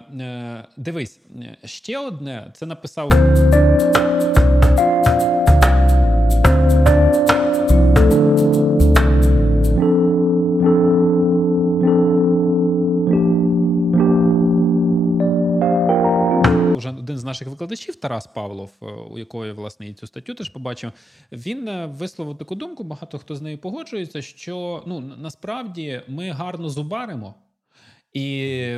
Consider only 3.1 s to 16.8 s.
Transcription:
3.11 D2 F3 C4 E4 C5, cajon bass, shaker
3.36 shaker
3.52 D4 D5, cajon slap, shaker
3.80 shaker
3.93 cajon slap, shaker
4.20 shaker
4.34 C2, cajon bass, shaker
4.62 cajon bass, shaker
4.77 F4 F5, cajon slap, shaker
5.04 cajon bass, cajon slap, shaker
5.18 cajon slap, shaker
5.47 D2, cajon bass, shaker
5.61 C2, cajon slap, shaker
5.89 shaker
6.03 A1, cajon slap
6.30 shaker
6.44 D2 C4 C5, cajon bass, shaker
6.70 shaker
6.86 D4 D5, cajon bass, shaker
7.13 shaker
7.27 cajon slap, shaker
7.54 shaker
7.68 C2 F3 C4 E4, cajon slap, shaker
7.96 A3 A4, cajon bass, shaker
8.11 D3 D4, cajon slap, shaker
8.38 cajon slap, shaker
8.52 cajon slap, shaker
8.80 D2, shaker
8.95 C2, cajon slap, shaker
9.22 shaker
9.37 A1, cajon slap
9.64 shaker
9.76 F3 C4
9.80 D4 A4
10.60 F3 C4
10.64 D4 A4
11.81 F3 C4
11.85 D4 A4
13.07 F3 A#3
13.11 D4 G4
13.94 F3 A#3
13.98 D4 G4
15.20 D5
15.61 G4 C5 F5
15.89 F4 A#4 G5
16.04 A#5
16.31 C4 F4
16.41 F3 C4, cajon bass
16.45 D4 A4

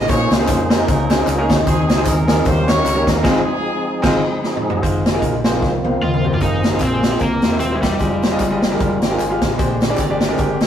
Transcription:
0.08 A#1 A#2 A#3 C#4 D#4 F4 G#4 C5 C#5, kick, closed hi-hat, tambourine
0.31 C#2 C5, snare, closed hi-hat, tambourine
0.39 A#3 C#4 D#4 G#4 C5
0.47 F2 C5, kick, clap, closed hi-hat, tambourine
0.70 A#3 C#4 D#4 G#4 A#4 C5, snare, closed hi-hat, tambourine
0.88 C#2, kick, closed hi-hat, tambourine
1.09 A#3 C#4 D#4 G#4 C5, snare, closed hi-hat, tambourine
1.27 C#2, clap, closed hi-hat, tambourine
1.38 A#3 C#4 D#4 G#4 A#4
1.49 D2, kick, snare, closed hi-hat, tambourine
1.65 D#2 D#3 C4 D#4 G4 G#4 C5, kick, closed hi-hat, tambourine
1.70 G#4
1.88 C#2, snare, closed hi-hat, tambourine
1.97 D#4 G#4 C5
2.06 D#2 D#4 A#4, kick, clap, closed hi-hat, tambourine
2.27 D#4 G#4 A#4, snare, closed hi-hat, tambourine
2.45 D#2 D#3 G3 A#3 C#4 D#4 G4 A4 C5, kick, closed hi-hat, tambourine
2.49 A#4
2.67 A#3 C#4 D#4 G4 A#4 C#5, snare, closed hi-hat, tambourine
2.85 C#2, clap, closed hi-hat, tambourine
2.94 A#3 C#4 D#4 G4 C#5
3.07 D#2 A#4, kick, snare, closed hi-hat, tambourine
3.23 G#1 G#2 F3 G#3 C4 D#4 F4 G4 G#4 C5, kick, snare, crash
3.28 G#4
4.02 G#1 G#3 C4 D#4 F4 C5, kick, snare, crash
4.44 snare
4.57 mid tom
4.70 floor tom
4.82 G#1 G#2 G#3 D#4 F4 C5, kick, closed hi-hat
5.06 snare, closed hi-hat
5.13 G#3 D#4 F4 A#4
5.22 A#1, kick, closed hi-hat
5.43 F3 G#3 A#3 C4 D#4 F4 C5, snare, closed hi-hat
5.62 C2, kick, snare
5.84 C5 F5, high tom
6.01 D#2 F4 A#4 D#5, mid tom
6.14 mid tom
6.24 G4 C5, floor tom
6.33 F4, floor tom
6.41 G#1 G#2 F3 A#3 C4 D#4 F4 G#4 C5, kick, closed hi-hat, tambourine
6.63 snare, closed hi-hat, tambourine
6.72 A#3 F4 G#4 C5
6.80 A#1 C4, kick, clap, closed hi-hat, tambourine
6.92 A#3 F4 G#4 C5
7.03 snare, closed hi-hat, tambourine
7.11 A#3 F4 G#4 C5
7.19 C2 C3 E3 A#3 C4 F#4, kick, clap, closed hi-hat, tambourine
7.24 G4
7.42 E2, snare, closed hi-hat, tambourine
7.52 A#3 E4 G4 C5
7.60 D#1 C4, clap, closed hi-hat, tambourine
7.71 A#3 E4 G4 C5
7.76 G#3
7.82 E1 G3, kick, snare, closed hi-hat, tambourine
7.99 F1 F3 G3 G#3 D#4 F4 G4 D#5, kick, closed hi-hat, tambourine
8.23 snare, closed hi-hat, tambourine
8.31 G#3 F4 G4 D#5
8.40 G1, kick, clap, closed hi-hat, tambourine
8.51 G#3 F4 G4 D#5
8.62 snare, closed hi-hat, tambourine
8.71 G#3 F4 G4 A#4
8.80 F1, kick, clap, closed hi-hat, tambourine
9.02 G#1 G5, snare, closed hi-hat, tambourine
9.10 G#3 F4 G4 A#4
9.18 G#1 G#5, clap, closed hi-hat, tambourine
9.30 G#3 F4 G4 F5
9.41 A1, kick, snare, closed hi-hat, tambourine
9.58 A#1 A#2 D3 G#3 C4 D4 G4 C5, kick, closed hi-hat, tambourine
9.81 snare, closed hi-hat, tambourine
9.89 G#3 D4 G4 D5
9.97 G#1 A#4 D5, kick, clap, closed hi-hat, tambourine
10.10 G#3 D4 G4 D5
10.20 G4 A#4, snare, closed hi-hat, tambourine
10.29 G#3 D4 G4 A#4
10.38 G1 G4, kick, clap, closed hi-hat, tambourine
10.60 snare, closed hi-hat, tambourine

